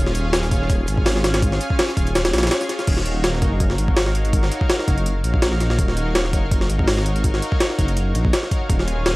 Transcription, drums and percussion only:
0.06 snare
0.15 closed hi-hat, shaker
0.33 snare, closed hi-hat, shaker
0.43 snare, closed hi-hat
0.51 kick, closed hi-hat, shaker
0.62 snare
0.70 kick, closed hi-hat, shaker
0.87 closed hi-hat, shaker
0.97 kick
1.06 snare, open hi-hat, shaker
1.16 snare
1.24 snare, closed hi-hat, shaker
1.34 snare, closed hi-hat
1.42 kick, closed hi-hat, shaker
1.52 snare
1.61 closed hi-hat, shaker
1.70 kick
1.79 snare, closed hi-hat, open hi-hat
1.88 snare, closed hi-hat
1.97 kick, closed hi-hat, shaker
2.07 closed hi-hat
2.15 snare, closed hi-hat, shaker
2.25 snare, closed hi-hat
2.33 snare, closed hi-hat, shaker
2.38 snare, closed hi-hat
2.43 snare, closed hi-hat
2.47 snare, closed hi-hat
2.51 snare, closed hi-hat, shaker
2.60 snare, shaker
2.69 snare, closed hi-hat
2.79 snare, shaker
2.87 kick, closed hi-hat, crash
2.97 snare
3.06 closed hi-hat
3.24 snare, closed hi-hat
3.34 snare
3.42 kick, closed hi-hat
3.60 kick, closed hi-hat
3.70 snare
3.78 closed hi-hat
3.88 kick
3.97 snare, open hi-hat
4.06 snare
4.15 closed hi-hat
4.25 closed hi-hat
4.33 kick, closed hi-hat
4.43 snare
4.52 closed hi-hat
4.61 kick
4.70 snare, closed hi-hat
4.79 snare
4.88 kick, closed hi-hat
4.98 closed hi-hat
5.06 closed hi-hat
5.24 closed hi-hat
5.34 kick
5.42 snare, closed hi-hat
5.52 snare
5.60 snare, closed hi-hat
5.70 snare
5.79 kick, closed hi-hat
5.88 snare
5.97 closed hi-hat
6.15 snare, closed hi-hat
6.25 snare
6.33 kick, closed hi-hat
6.51 kick, closed hi-hat
6.61 snare
6.70 closed hi-hat
6.79 kick
6.88 snare, open hi-hat
6.97 snare
7.06 closed hi-hat
7.16 closed hi-hat
7.24 kick, closed hi-hat
7.34 snare
7.42 closed hi-hat
7.52 kick
7.60 snare, closed hi-hat
7.70 snare
7.79 kick, closed hi-hat
7.88 closed hi-hat
7.97 closed hi-hat
8.15 closed hi-hat
8.25 kick
8.33 snare, closed hi-hat
8.43 snare
8.51 kick, closed hi-hat
8.70 kick, closed hi-hat
8.79 snare
8.88 closed hi-hat
9.06 snare, closed hi-hat

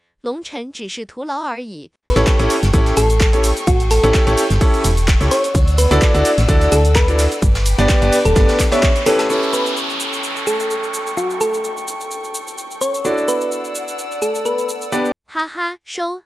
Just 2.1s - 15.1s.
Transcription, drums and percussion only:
2.16 snare, closed hi-hat, shaker
2.27 kick, snare, clap, closed hi-hat, ride, shaker
2.39 closed hi-hat, shaker
2.50 open hi-hat, ride, shaker
2.63 snare, closed hi-hat, shaker
2.74 kick, closed hi-hat, ride, shaker
2.86 snare, closed hi-hat, shaker
2.97 open hi-hat, ride, shaker
3.10 closed hi-hat, shaker
3.20 kick, snare, clap, closed hi-hat, ride, shaker
3.33 closed hi-hat, ride, shaker
3.44 open hi-hat, ride, shaker
3.57 closed hi-hat, shaker
3.67 kick, closed hi-hat, ride, shaker
3.80 closed hi-hat, shaker
3.91 snare, open hi-hat, ride, shaker
4.04 closed hi-hat, shaker
4.14 kick, snare, clap, closed hi-hat, ride, shaker
4.27 closed hi-hat, shaker
4.38 open hi-hat, ride, shaker
4.50 snare, closed hi-hat, shaker
4.61 kick, closed hi-hat, open hi-hat, shaker
4.74 closed hi-hat, ride, shaker
4.84 open hi-hat, ride, shaker
4.97 closed hi-hat, shaker
5.08 kick, snare, clap, closed hi-hat, ride, shaker
5.21 snare, closed hi-hat, shaker
5.31 snare, open hi-hat, ride, shaker
5.44 closed hi-hat, shaker
5.55 kick, closed hi-hat, ride, shaker
5.68 closed hi-hat, shaker
5.78 open hi-hat, ride, shaker
5.91 snare, closed hi-hat, shaker
6.01 kick, snare, clap, closed hi-hat, ride, shaker
6.14 closed hi-hat, shaker
6.25 open hi-hat, ride, shaker
6.38 snare, closed hi-hat, shaker
6.48 kick, closed hi-hat, ride, shaker
6.61 snare, closed hi-hat, shaker
6.72 open hi-hat, ride, shaker
6.85 closed hi-hat, shaker
6.95 kick, snare, clap, closed hi-hat, ride, shaker
7.08 closed hi-hat, ride, shaker
7.19 snare, open hi-hat, ride, shaker
7.32 closed hi-hat, shaker
7.42 kick, closed hi-hat, ride, shaker
7.55 snare, closed hi-hat, ride, shaker
7.66 open hi-hat, shaker
7.79 closed hi-hat, ride, shaker
7.89 kick, snare, clap, closed hi-hat, ride, shaker
8.02 closed hi-hat, shaker
8.13 open hi-hat, ride, shaker
8.25 closed hi-hat, shaker
8.35 kick, snare, closed hi-hat, ride, shaker
8.49 snare, closed hi-hat, ride, shaker
8.59 kick, snare, clap, open hi-hat, ride, shaker
8.71 snare, closed hi-hat, ride, shaker
8.83 kick, snare, clap, closed hi-hat, ride, shaker
8.96 closed hi-hat, ride, shaker
9.06 open hi-hat, ride, shaker
9.19 snare, closed hi-hat, ride, shaker
9.30 shaker
9.43 shaker
9.53 shaker
9.66 shaker
9.77 shaker
9.90 shaker
10.00 shaker
10.13 shaker
10.24 shaker
10.36 shaker
10.47 shaker
10.60 shaker
10.71 shaker
10.83 shaker
10.94 shaker
11.07 shaker
11.17 shaker
11.30 shaker
11.41 shaker
11.54 shaker
11.64 shaker
11.77 shaker
11.88 shaker
12.01 shaker
12.11 shaker
12.24 shaker
12.35 shaker
12.47 shaker
12.58 shaker
12.71 shaker
12.82 shaker
12.94 shaker
13.05 shaker
13.18 shaker
13.28 shaker
13.41 shaker
13.52 shaker
13.65 shaker
13.75 shaker
13.88 shaker
13.99 shaker
14.11 shaker
14.22 shaker
14.35 shaker
14.46 shaker
14.58 shaker
14.69 shaker
14.82 shaker
14.92 shaker
15.05 shaker

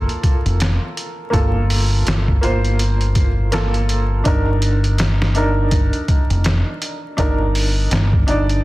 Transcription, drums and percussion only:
0.09 closed hi-hat
0.23 kick, closed hi-hat
0.46 closed hi-hat
0.60 snare, closed hi-hat
0.97 closed hi-hat
1.33 kick, closed hi-hat
1.70 open hi-hat
2.07 snare, closed hi-hat
2.28 kick
2.43 closed hi-hat
2.65 closed hi-hat
2.79 closed hi-hat
3.01 closed hi-hat
3.15 kick, closed hi-hat
3.52 snare, closed hi-hat
3.74 closed hi-hat
3.89 closed hi-hat
4.25 kick, closed hi-hat
4.62 closed hi-hat
4.84 closed hi-hat
4.98 snare, closed hi-hat
5.22 snare
5.35 closed hi-hat
5.71 kick, closed hi-hat
5.93 closed hi-hat
6.08 kick, closed hi-hat
6.30 closed hi-hat
6.44 snare, closed hi-hat
6.82 closed hi-hat
7.18 kick, closed hi-hat
7.55 open hi-hat
7.91 snare, closed hi-hat
8.13 kick
8.28 closed hi-hat
8.49 closed hi-hat

